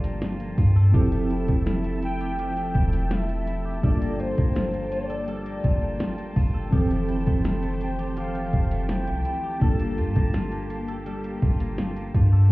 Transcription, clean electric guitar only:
0.00 0.94 G3 medium
0.00 0.39 A#3 medium
0.00 0.21 F4 medium
0.00 0.76 A4 medium
0.22 0.58 F4 medium
0.40 1.01 A#3 medium
0.58 1.30 F4 medium
0.76 0.94 A4 medium
0.94 2.39 F3 medium
0.94 2.20 G4 medium
1.12 1.48 A3 medium
1.30 1.65 E4 medium
1.48 1.84 A3 medium
1.66 2.02 E4 medium
1.85 2.56 A3 medium
2.03 2.74 E4 medium
2.21 2.39 G4 medium
2.39 3.83 F3 medium
2.39 3.65 G4 medium
2.57 2.93 A3 medium
2.75 3.10 E4 medium
2.93 3.29 A3 medium
3.11 3.46 E4 medium
3.29 4.01 A3 medium
3.47 3.91 E4 medium
3.65 3.84 G4 medium
3.83 5.27 G3 medium
3.83 5.09 A4 medium
4.01 4.36 A#3 medium
4.19 4.55 F4 medium
4.37 4.72 A#3 medium
4.56 4.91 F4 medium
4.74 5.45 A#3 medium
4.92 5.64 F4 medium
5.10 5.28 A4 medium
5.28 6.72 G3 medium
5.28 6.54 A4 medium
5.46 5.81 A#3 medium
5.64 6.00 F4 medium
5.82 6.17 A#3 medium
6.00 6.36 F4 medium
6.18 6.80 A#3 medium
6.36 7.08 F4 medium
6.54 6.73 A4 medium
6.72 8.17 F3 medium
6.72 7.99 G4 medium
6.90 7.26 A3 medium
7.09 7.43 E4 medium
7.27 7.62 A3 medium
7.45 7.81 E4 medium
7.63 8.35 A3 medium
7.99 8.17 G4 medium
8.17 9.61 F3 medium
8.17 9.43 G4 medium
8.35 8.71 A3 medium
8.71 9.07 A3 medium
8.89 9.24 E4 medium
9.07 9.80 A3 medium
9.26 9.69 E4 medium
9.44 9.62 G4 medium
9.62 11.06 G3 medium
9.62 10.88 A4 medium
9.80 10.15 A#3 medium
9.98 10.34 F4 medium
10.16 10.51 A#3 medium
10.34 10.70 F4 medium
10.52 11.23 A#3 medium
10.70 11.42 F4 medium
10.88 11.07 A4 medium
11.06 12.50 G3 medium
11.06 12.32 A4 medium
11.24 11.60 A#3 medium
11.42 11.78 F4 medium
11.61 11.95 A#3 medium
11.79 12.14 F4 medium
11.97 12.51 A#3 medium
12.15 12.51 F4 medium
12.33 12.51 A4 medium

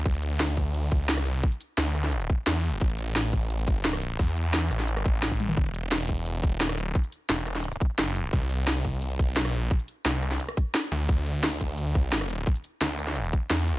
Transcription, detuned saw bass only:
0.06 1.02 D2 loud
1.02 1.29 C#2 loud
1.29 1.42 C2 loud
1.78 2.28 D2 loud
2.47 2.80 E2 loud
2.81 4.18 A1 loud
4.19 4.70 E2 loud
4.71 5.04 A1 loud
5.06 5.56 A1 loud
5.57 6.53 E1 loud
6.53 6.80 D#1 loud
6.80 6.94 D1 loud
7.30 7.80 E1 loud
7.99 8.32 F#1 loud
8.33 9.29 C2 loud
9.29 9.56 B1 loud
9.56 9.70 A#1 loud
10.06 10.39 C2 loud
10.92 11.08 D2 loud
11.09 12.46 D2 loud
12.81 13.32 D2 loud
13.50 13.79 E2 loud

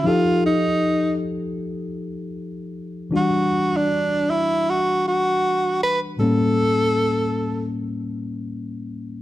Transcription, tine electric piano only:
0.04 3.08 F3 medium
0.04 3.08 D#4 medium
0.04 3.09 G4 medium
0.08 3.10 A4 medium
3.11 6.15 E3 medium
3.11 6.16 D4 medium
3.11 6.16 F#4 medium
3.15 6.17 G3 medium
6.19 9.21 A2 medium
6.19 9.21 G3 medium
6.19 9.21 A#3 medium
6.19 9.21 C#4 medium

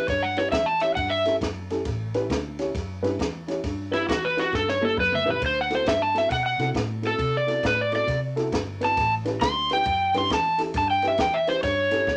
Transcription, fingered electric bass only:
0.08 0.50 G2 medium
0.52 0.95 E2 medium
0.96 1.39 G2 medium
1.41 1.83 F#2 medium
1.86 2.28 A1 medium
2.30 2.72 D2 medium
2.75 3.02 F#2 medium
3.03 3.18 G2 medium
3.19 3.61 E2 medium
3.64 4.06 G2 medium
4.09 4.51 E2 medium
4.53 4.95 G2 medium
4.97 5.39 F#2 medium
5.42 5.84 D2 medium
5.86 6.28 G2 medium
6.30 6.57 B2 medium
6.59 6.74 C3 medium
6.75 7.17 A2 loud
7.18 7.61 C3 medium
7.63 8.06 A2 medium
8.08 8.50 C3 medium
8.52 8.95 G1 medium
8.97 9.39 A1 medium
9.42 9.84 D2 medium
9.86 10.13 F#2 medium
10.14 10.29 G2 medium
10.30 10.72 E2 medium
10.75 11.17 G2 medium
11.19 11.61 E2 medium
11.63 12.05 G2 medium
12.07 12.17 D#2 medium

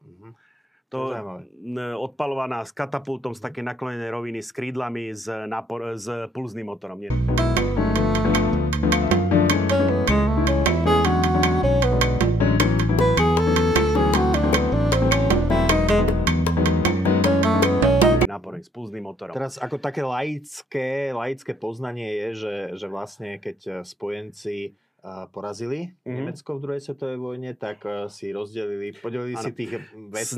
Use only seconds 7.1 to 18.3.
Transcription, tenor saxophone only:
7.38 7.59 E4 medium
7.58 7.78 B3 medium
7.77 8.73 A3 medium
9.71 9.91 C#4 medium
9.90 10.09 B3 medium
10.09 10.29 G#3 medium
10.28 10.47 A3 medium
10.48 10.68 C#4 medium
10.67 10.86 E4 medium
10.86 11.07 G#4 loud
11.06 11.63 F#4 medium
11.63 11.85 C#4 medium
11.84 12.22 B3 medium
13.00 13.17 B4 loud
13.19 13.40 G#4 medium
13.39 13.97 A4 loud
13.96 14.18 G#4 medium
14.16 14.36 F#4 medium
14.34 14.56 D4 loud
14.55 14.75 B3 medium
14.73 14.94 D4 loud
14.92 15.13 C4 medium
15.11 15.33 C#4 medium
15.32 15.50 D4 medium
15.50 15.73 E4 loud
15.71 15.89 D#4 medium
15.89 16.01 G#3 medium
17.25 17.43 C#4 medium
17.44 17.66 A3 medium
17.64 17.83 B3 medium
17.83 18.01 C#4 loud
18.03 18.14 D#4 medium

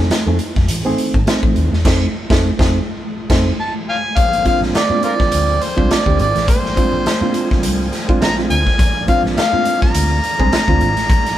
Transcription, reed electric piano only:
0.00 0.18 A3 medium
0.00 0.19 C4 medium
0.00 0.19 D#4 medium
0.00 0.19 G#4 loud
0.27 0.36 A3 medium
0.27 0.36 C4 medium
0.27 0.37 D#4 medium
0.27 0.37 G#4 medium
0.40 0.48 D#4 soft
0.40 0.48 G#4 soft
0.85 1.17 A3 loud
0.85 1.17 C4 loud
0.85 1.17 D#4 medium
0.85 1.17 G#4 loud
1.26 1.71 A3 medium
1.26 1.72 C4 medium
1.26 1.72 D#4 medium
1.26 1.72 G#4 loud
1.85 2.05 A3 medium
1.85 2.05 C4 medium
1.85 2.05 D#4 medium
1.85 2.06 G#4 medium
2.30 2.49 A3 loud
2.30 2.49 C4 medium
2.30 2.50 D#4 medium
2.30 2.50 G#4 loud
2.59 2.78 A3 medium
2.59 2.78 C4 loud
2.59 2.78 D#4 medium
2.59 2.79 G#4 loud
3.30 3.50 A3 loud
3.30 3.50 C4 loud
3.30 3.50 D#4 loud
3.30 3.51 G#4 medium
4.45 4.78 G#3 medium
4.45 4.78 C4 medium
4.45 4.78 D4 medium
4.45 4.78 F4 loud
4.90 5.54 G#3 medium
4.90 5.54 C4 medium
4.90 5.54 D4 medium
4.90 5.54 F4 medium
5.77 5.98 G#3 loud
5.77 5.98 C4 medium
5.77 5.98 D4 loud
5.77 5.98 F4 loud
6.05 6.26 G#3 medium
6.05 6.26 C4 medium
6.05 6.27 D4 medium
6.05 6.27 G4 medium
6.34 6.41 D4 soft
6.34 6.41 F4 soft
6.76 7.09 G#3 loud
6.76 7.09 C4 medium
6.76 7.09 D4 medium
6.76 7.10 F4 loud
7.21 7.85 G#3 medium
7.21 7.85 C4 medium
7.21 7.86 D4 medium
7.21 7.86 F4 loud
8.08 8.29 G#3 medium
8.08 8.29 C4 medium
8.08 8.29 D4 loud
8.08 8.30 F4 loud
8.38 8.58 G#3 medium
8.38 8.58 C4 medium
8.38 8.58 D4 medium
8.38 8.59 F4 medium
8.67 8.73 F4 soft
9.07 9.40 G#3 medium
9.07 9.40 C4 medium
9.07 9.40 D4 medium
9.07 9.41 F4 loud
9.53 10.16 G#3 medium
9.53 10.16 C4 medium
9.53 10.16 D4 medium
9.53 10.17 F4 medium
10.39 10.60 G#3 loud
10.39 10.60 C4 medium
10.39 10.60 D4 medium
10.39 10.60 G#4 loud
10.68 10.88 G#3 medium
10.68 10.89 C4 medium
10.68 10.89 D4 medium
10.68 10.89 F4 loud
10.97 11.03 D4 soft
10.97 11.03 F4 soft

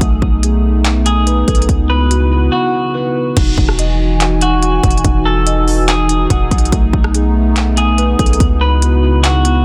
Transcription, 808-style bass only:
0.01 0.21 B1 loud
0.22 1.44 B1 loud
1.48 1.68 B1 loud
1.69 2.49 C#2 loud
3.37 3.57 E1 loud
3.58 4.80 E1 loud
4.84 5.04 E1 loud
5.04 6.26 E1 loud
6.30 6.50 E1 loud
6.51 6.71 B1 loud
6.72 6.92 B1 loud
6.93 8.15 B1 loud
8.19 8.39 B1 loud
8.40 9.64 C#2 loud

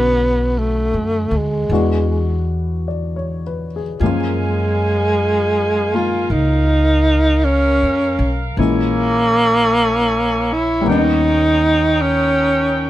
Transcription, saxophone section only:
4.01 6.29 A#4 soft
4.01 8.55 F5 soft
4.01 6.28 G#5 medium
6.29 8.56 A#4 medium
8.58 10.69 E4 medium
8.58 12.90 C#5 soft
8.58 10.69 G#5 medium
10.86 12.90 D#4 medium
10.86 12.90 A#4 soft
10.86 12.90 G5 medium

